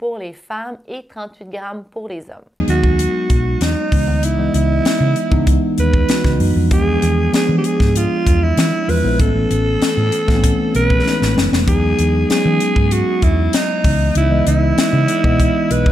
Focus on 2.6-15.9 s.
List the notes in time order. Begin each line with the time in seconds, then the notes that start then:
Already playing: F#3 G#3 B3 D#4
2.68 D#2 F#4, closed hi-hat
2.84 kick
2.99 closed hi-hat
3.30 B1, kick, closed hi-hat
3.61 E2 D#4, snare, closed hi-hat
3.91 C#2 E3 G#3 B3 D#4, kick, open hi-hat
4.08 D2
4.23 C#2 E4, closed hi-hat
4.38 E3 G#3 B3 D#5
4.54 C#2 E4, closed hi-hat
4.85 snare, closed hi-hat
5.00 C#3
5.16 closed hi-hat
5.31 C#2 E3 G#3 B3 D#4, kick
5.47 kick, closed hi-hat
5.78 D#2 B4, closed hi-hat
5.93 kick
6.08 E3 G#3 B3 F#4, snare, closed hi-hat
6.24 C#2, kick, snare
6.39 F#2 E3 G#3 B3 D#4, open hi-hat
6.56 F2
6.71 E2 F3 G#3 B3 D4 G#4, kick, closed hi-hat
7.02 E2, closed hi-hat
7.33 F3 G#3 B3 D4 G#4, snare, closed hi-hat
7.49 E3
7.58 G4
7.64 G#4, closed hi-hat
7.80 G#2, kick, snare
7.96 F4, closed hi-hat
8.27 E2, kick, closed hi-hat
8.43 E4
8.57 E3, snare, closed hi-hat
8.87 E2 F3 G#3 B3 F4 B4, open hi-hat
9.03 A#1 F3 G#3 B3 E4
9.19 A1 E3 G#3 B3 C#4 A4, kick, closed hi-hat
9.35 E3 A3 B3 C#4
9.51 A1, closed hi-hat
9.82 snare, closed hi-hat
9.97 A2
10.12 closed hi-hat
10.27 A1 E3 A3 B3 C4, kick, snare
10.35 C#4
10.44 kick, closed hi-hat
10.75 B1 B4, closed hi-hat
10.90 kick
11.05 E3 G#3 B3 D#4, snare
11.22 A1, snare
11.36 F#1 E3 G#3 B3 C#4, snare
11.52 F1, snare
11.67 E2 F#3 G#3 B3 D#4 G#4, kick, closed hi-hat
11.99 E2, closed hi-hat
12.29 F#3 G#3 B3 C#4 G#4, snare, closed hi-hat
12.45 E3
12.60 closed hi-hat
12.76 G#2, kick
12.91 F#4, closed hi-hat
13.22 E2 E4, kick, closed hi-hat
13.53 D#4, snare, closed hi-hat
13.84 C#2 E3 G#3 B3 D#4, kick, open hi-hat
14.15 C#2 E4, closed hi-hat
14.30 E3 G#3 B3 D#5
14.46 C#2 E4, closed hi-hat
14.78 snare, closed hi-hat
14.93 C#3
15.08 closed hi-hat
15.23 B2 E3 G#3 B3 D#5, kick
15.40 kick, closed hi-hat
15.70 B1 B4, closed hi-hat
15.86 kick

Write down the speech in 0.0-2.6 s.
pour les femmes et 38 grammes pour les hommes.